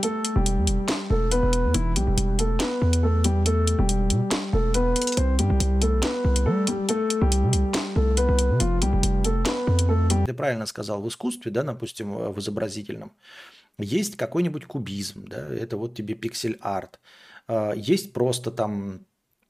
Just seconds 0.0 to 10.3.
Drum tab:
HH |x---x---x---x---x-------x---x---|x---x---x---x---x-----x-----x---|x---x---x---x---x-------x---xxxx|x---x---x---x---x-----x-----x---|
CP |----------------x---------------|----------------x---------------|----------------x---------------|----------------x---------------|
SD |----------------o---------------|----------------o---------------|----------------o---------------|----------------o---------------|

HH |x---x---x---x---x-------x---x---|x---x---x---x---x-----x-----x---|
CP |----------------x---------------|----------------x---------------|
SD |----------------o---------------|----------------o---------------|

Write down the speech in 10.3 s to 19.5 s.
ты правильно сказал, в искусстве, да, допустим, в изобразительном, есть какой-нибудь кубизм, да, это вот тебе пиксель-арт. А, есть просто там